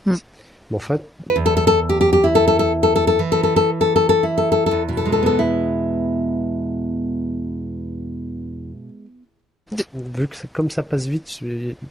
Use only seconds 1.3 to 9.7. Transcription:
\new Staff \with { instrumentName = "Nylon-string guitar" } { \time 4/4 \key c \lydian \tempo 4 = 56 << { r32 a'32 a'32 a'32 r32 g'32 g'32 g'32 r32 a'32 a'32 a'32 r32 a'32 a'32 a'32 r32 a'32 a'32 a'32 r32 a'32 a'32 a'32 r32 a'32 a'32 a'32 r32 a'32 a'32 a'32 | <e, b, gis b e'>1 | } \\ { e,4 e'4 e4 e'4 | r1 | } >> }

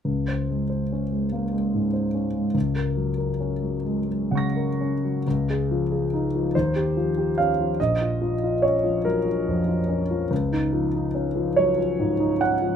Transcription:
<<
  \new Staff \with { instrumentName = "Grand piano" } { \time 6/8 \key des \major \tempo 4. = 48 r2. | r2 <ges'' des''' bes'''>4 | r4. c''4 f''8 | ees''4 des''8 bes'4. |
r4. des''4 ges''8 | }
  \new Staff \with { instrumentName = "Grand piano" } { \clef bass \time 6/8 \key des \major des,16 c''16 aes16 c''16 des'16 aes16 bes16 aes16 aes,16 c''16 des'16 aes16 | des,16 bes'16 ges16 bes'16 des'16 ges16 aes16 ges16 des16 bes'16 des'16 ges16 | des,16 aes'16 f16 aes'16 ees'16 f16 ees,16 g'16 f16 g'16 des'16 f16 | bes,,16 f'16 f16 f'16 des'16 f16 ges16 f16 f,16 f'16 des'16 f16 |
des,16 ees'16 f16 ees'16 des'16 f16 ges16 f16 aes,16 ees'16 des'16 f16 | }
>>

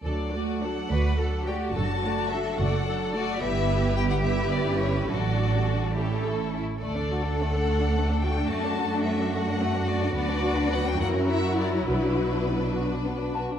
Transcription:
<<
  \new Staff \with { instrumentName = "Flute" } { \time 6/8 \key d \major \tempo 4. = 71 r2. | r2. | r2. | r2. |
r2. | r2. | \key b \minor r2. | r2 r8 a''8 | }
  \new Staff \with { instrumentName = "Violin section" } { \time 6/8 \key d \major d''4 fis''4. g''8 | a''4 e''8 fis''4 d''8 | e''4 g''16 fis''16 e''8 d''8 cis''16 b'16 | d''4. r4. |
d''4 fis''4. g''8 | a''4 e''8 fis''4 d''8 | \key b \minor d''4 fis''16 g''16 fis''8 e''8 d''16 cis''16 | b'2~ b'8 r8 | }
  \new Staff \with { instrumentName = "Cello section" } { \time 6/8 \key d \major r4. b'8 a'8 g'8 | fis'4. a'4. | g'2. | fis'4. g'8 a'8 e'8 |
a'2. | fis'2.~ | \key b \minor fis'2. | d'2~ d'16 r8. | }
  \new Staff \with { instrumentName = "Violin section" } { \time 6/8 \key d \major << { a'8 d''8 a'8 d''8 a'8 d''8 | a'8 d''8 a'8 d''8 a'8 d''8 | b'4. b'4. | a'4. a'4 r8 |
a'2.~ | a'2. | \key b \minor b'4. ais'4. | b'2~ b'8 r8 | } \\ { a'8 fis'8 a'8 fis'8 a'8 fis'8 | a'8 fis'8 a'8 fis'8 a'8 fis'8 | e'4. e'4. | fis'4. e'4~ e'16 r16 |
a16 d'16 fis'16 d'16 a16 d'16 fis'16 d'16 a16 d'16 fis'16 d'16 | a16 d'16 fis'16 d'16 a16 d'16 fis'16 d'16 a16 d'16 fis'16 d'16 | b16 d'16 fis'16 d'16 b16 d'16 ais16 cis'16 e'16 fis'16 e'16 cis'16 | b16 d'16 fis'16 d'16 b16 d'16 fis'16 d'16 b16 d'16 fis'16 d'16 | } >> }
  \new Staff \with { instrumentName = "Viola section" } { \time 6/8 \key d \major << { d'8 fis'8 d'8 fis'8 d'8 fis'8 | d'8 fis'8 d'8 fis'8 d'8 fis'8 | b4. b8. cis'8. | d'4. cis'4~ cis'16 r16 |
d'2.~ | d'2. | \key b \minor d'4. e'4.~ | e'4. d'4~ d'16 r16 | } \\ { fis8 a8 fis8 a8 fis8 a8 | fis8 a8 fis8 a8 fis8 a8 | g4. g4. | fis8. g8. a4~ a16 r16 |
a2.~ | a2. | fis2.~ | fis2~ fis8. r16 | } >> }
  \new Staff \with { instrumentName = "Double bass section" } { \clef bass \time 6/8 \key d \major d,4. d,4. | fis,,4. fis,,4. | g,,2. | a,,2~ a,,8 r8 |
d,2. | fis,2. | \key b \minor d,4. fis,4. | b,,2~ b,,8 r8 | }
>>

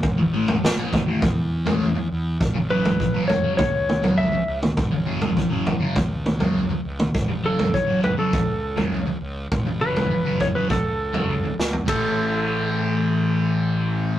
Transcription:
<<
  \new Staff \with { instrumentName = "Electric slide guitar" } { \time 4/4 \key fis \minor \tempo 4 = 101 r1 | r8 b'4 cis''8 cis''4 e''8. r16 | r1 | r8 a'8 cis''8 b'16 a'4 r4 r16 |
r8 b'4 cis''16 b'16 a'4. r8 | a'1 | }
  \new Staff \with { instrumentName = "Distorted electric guitar" } { \clef bass \time 4/4 \key fis \minor r8 <a, e a>16 r8 <a, e a>16 r16 <a, e a>16 r8. <a, e a>16 r4 | r8 <fis, cis fis>16 r8 <fis, cis fis>16 r16 <fis, cis fis>16 r8. <fis, cis fis>16 r4 | r8 <fis, cis fis>16 r8 <fis, cis fis>16 r16 <fis, cis fis>16 r8. <fis, cis fis>16 r4 | r8 <fis, cis fis>16 r8 <fis, cis fis>16 r16 <fis, cis fis>16 r8. <fis, cis fis>16 r4 |
r8 <fis, cis fis>16 r8 <fis, cis fis>16 r16 <fis, cis fis>16 r8. <fis, cis fis>16 r4 | <a, e a>1 | }
  \new Staff \with { instrumentName = "Fingered electric bass" } { \clef bass \time 4/4 \key fis \minor a,,2 e,4 e,8 e,8 | a,,2 cis,4 cis,8 cis,8 | a,,2 cis,4 cis,8 cis,8 | a,,2 cis,4 cis,8 cis,8 |
a,,2 cis,4 cis,8 cis,8 | a,,1 | }
  \new DrumStaff \with { instrumentName = "Drums" } \drummode { \time 4/4 <bd tomfh>8. tomfh16 sn8 <bd tomfh toml>8 <bd tomfh>8. tomfh16 r4 | <bd tomfh>8. tomfh16 bd8 tomfh8 <bd tomfh toml>8 toml16 tomfh16 r8. toml16 | <bd tomfh>8. tomfh16 bd8 tomfh8 <bd tomfh toml>8 toml16 tomfh16 r8. toml16 | <bd tomfh>8. tomfh16 bd8 tomfh8 <bd tomfh>8. tomfh16 r4 |
<bd tomfh>8. tomfh16 r8 <bd tomfh>8 <bd tomfh>8. tomfh16 r8 sn16 tomfh16 | <bd rb>4 r4 r4 r4 | }
>>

